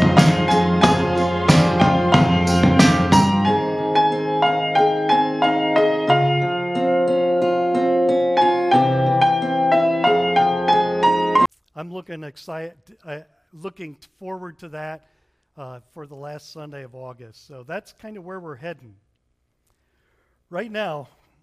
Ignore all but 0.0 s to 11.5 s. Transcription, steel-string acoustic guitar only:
0, 0, Header, 1, 2, 480
1, 0, Start_track
1, 0, Key_signature, -4, "minor"
1, 0, Tempo, 658617
1, 606, Time_signature, 4, 2, 24, 8
1, 8349, End_track
2, 0, Start_track
2, 0, Title_t, "Steel-string acoustic guitar"
2, 0, Program_c, 0, 25
2, 0, Note_on_c, 0, 41, 66
2, 0, Note_on_c, 0, 60, 58
2, 0, Note_on_c, 0, 63, 58
2, 125, Note_on_c, 0, 53, 71
2, 377, Note_off_c, 0, 60, 0
2, 380, Note_on_c, 0, 56, 59
2, 575, Note_off_c, 0, 53, 0
2, 580, Note_off_c, 0, 63, 0
2, 592, Note_off_c, 0, 41, 0
2, 600, Note_on_c, 0, 41, 67
2, 606, Note_on_c, 0, 53, 51
2, 609, Note_off_c, 0, 56, 0
2, 612, Note_on_c, 0, 60, 55
2, 616, Note_on_c, 0, 61, 59
2, 619, Note_on_c, 0, 65, 59
2, 846, Note_off_c, 0, 61, 0
2, 855, Note_on_c, 0, 61, 54
2, 1074, Note_off_c, 0, 53, 0
2, 1082, Note_on_c, 0, 53, 60
2, 1325, Note_off_c, 0, 60, 0
2, 1341, Note_on_c, 0, 60, 56
2, 1531, Note_off_c, 0, 53, 0
2, 1537, Note_off_c, 0, 61, 0
2, 1541, Note_off_c, 0, 60, 0
2, 1558, Note_off_c, 0, 41, 0
2, 1568, Note_on_c, 0, 41, 63
2, 1801, Note_on_c, 0, 60, 58
2, 2027, Note_off_c, 0, 41, 0
2, 2035, Note_on_c, 0, 41, 67
2, 2264, Note_off_c, 0, 41, 0
2, 2266, Note_on_c, 0, 43, 60
2, 2512, Note_off_c, 0, 43, 0
2, 2520, Note_on_c, 0, 44, 48
2, 2522, Note_off_c, 0, 60, 0
2, 2524, Note_on_c, 0, 51, 41
2, 2530, Note_on_c, 0, 60, 42
2, 2535, Note_on_c, 0, 63, 43
2, 2537, Note_off_c, 0, 65, 0
2, 2540, Note_on_c, 0, 68, 49
2, 2747, Note_off_c, 0, 51, 0
2, 2756, Note_on_c, 0, 51, 42
2, 2999, Note_off_c, 0, 60, 0
2, 3002, Note_on_c, 0, 60, 45
2, 3242, Note_off_c, 0, 63, 0
2, 3251, Note_on_c, 0, 63, 39
2, 3484, Note_off_c, 0, 68, 0
2, 3487, Note_on_c, 0, 68, 43
2, 3726, Note_off_c, 0, 60, 0
2, 3729, Note_on_c, 0, 60, 45
2, 3955, Note_off_c, 0, 63, 0
2, 3964, Note_on_c, 0, 63, 46
2, 4203, Note_off_c, 0, 68, 0
2, 4211, Note_on_c, 0, 68, 49
2, 4411, Note_off_c, 0, 44, 0
2, 4413, Note_off_c, 0, 63, 0
2, 4416, Note_off_c, 0, 68, 0
2, 4427, Note_on_c, 0, 49, 55
2, 4437, Note_off_c, 0, 51, 0
2, 4437, Note_on_c, 0, 65, 49
2, 4448, Note_off_c, 0, 60, 0
2, 4673, Note_off_c, 0, 49, 0
2, 4676, Note_on_c, 0, 53, 45
2, 4921, Note_on_c, 0, 60, 46
2, 5156, Note_on_c, 0, 61, 47
2, 5396, Note_off_c, 0, 65, 0
2, 5405, Note_on_c, 0, 65, 46
2, 5642, Note_off_c, 0, 60, 0
2, 5645, Note_on_c, 0, 60, 45
2, 5880, Note_off_c, 0, 61, 0
2, 5893, Note_on_c, 0, 61, 47
2, 6125, Note_off_c, 0, 65, 0
2, 6133, Note_on_c, 0, 65, 52
2, 6333, Note_off_c, 0, 53, 0
2, 6340, Note_off_c, 0, 61, 0
2, 6360, Note_on_c, 0, 48, 56
2, 6365, Note_on_c, 0, 52, 44
2, 6368, Note_off_c, 0, 60, 0
2, 6368, Note_off_c, 0, 65, 0
2, 6371, Note_on_c, 0, 60, 41
2, 6374, Note_on_c, 0, 64, 46
2, 6379, Note_on_c, 0, 67, 50
2, 6596, Note_off_c, 0, 52, 0
2, 6602, Note_off_c, 0, 48, 0
2, 6605, Note_on_c, 0, 52, 46
2, 6849, Note_off_c, 0, 60, 0
2, 6864, Note_on_c, 0, 60, 45
2, 7084, Note_off_c, 0, 64, 0
2, 7093, Note_on_c, 0, 64, 43
2, 7298, Note_off_c, 0, 52, 0
2, 7301, Note_off_c, 0, 64, 0
2, 7305, Note_off_c, 0, 67, 0
2, 7307, Note_off_c, 0, 60, 0
2, 7331, Note_on_c, 0, 41, 52
2, 7337, Note_on_c, 0, 68, 43
2, 7572, Note_on_c, 0, 53, 48
2, 7816, Note_on_c, 0, 56, 47
2, 8060, Note_on_c, 0, 63, 42
2, 8262, Note_off_c, 0, 53, 0
2, 8266, Note_off_c, 0, 63, 0
2, 8289, Note_off_c, 0, 41, 0
2, 8298, Note_on_c, 0, 41, 57
2, 8307, Note_off_c, 0, 56, 0
2, 8307, Note_on_c, 0, 53, 47
2, 8310, Note_on_c, 0, 60, 43
2, 8315, Note_off_c, 0, 68, 0
2, 8316, Note_on_c, 0, 61, 44
2, 8318, Note_on_c, 0, 65, 48
2, 8349, Note_off_c, 0, 41, 0
2, 8349, Note_off_c, 0, 53, 0
2, 8349, Note_off_c, 0, 60, 0
2, 8349, Note_off_c, 0, 61, 0
2, 8349, Note_off_c, 0, 65, 0
2, 8349, End_track
0, 0, End_of_file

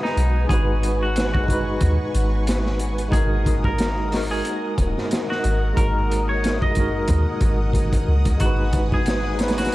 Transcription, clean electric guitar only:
0, 0, Header, 1, 2, 480
1, 0, Start_track
1, 0, Key_signature, 5, "minor"
1, 0, Tempo, 659341
1, 354, Time_signature, 4, 2, 24, 8
1, 7097, End_track
2, 0, Start_track
2, 0, Title_t, "Clean electric guitar"
2, 0, Program_c, 0, 27
2, 23, Note_on_c, 0, 63, 96
2, 329, Note_off_c, 0, 63, 0
2, 358, Note_on_c, 0, 68, 94
2, 691, Note_off_c, 0, 68, 0
2, 746, Note_on_c, 0, 66, 95
2, 951, Note_off_c, 0, 66, 0
2, 972, Note_on_c, 0, 66, 91
2, 2192, Note_off_c, 0, 66, 0
2, 2274, Note_on_c, 0, 68, 100
2, 2609, Note_off_c, 0, 68, 0
2, 2656, Note_on_c, 0, 70, 100
2, 3079, Note_off_c, 0, 70, 0
2, 3138, Note_on_c, 0, 68, 94
2, 3447, Note_off_c, 0, 68, 0
2, 3859, Note_on_c, 0, 66, 96
2, 4167, Note_off_c, 0, 66, 0
2, 4200, Note_on_c, 0, 70, 89
2, 4533, Note_off_c, 0, 70, 0
2, 4579, Note_on_c, 0, 73, 95
2, 4787, Note_off_c, 0, 73, 0
2, 4822, Note_on_c, 0, 75, 91
2, 6037, Note_off_c, 0, 75, 0
2, 6120, Note_on_c, 0, 66, 94
2, 6453, Note_off_c, 0, 66, 0
2, 6506, Note_on_c, 0, 68, 97
2, 6924, Note_off_c, 0, 68, 0
2, 6975, Note_on_c, 0, 66, 91
2, 7097, Note_off_c, 0, 66, 0
2, 7097, End_track
0, 0, End_of_file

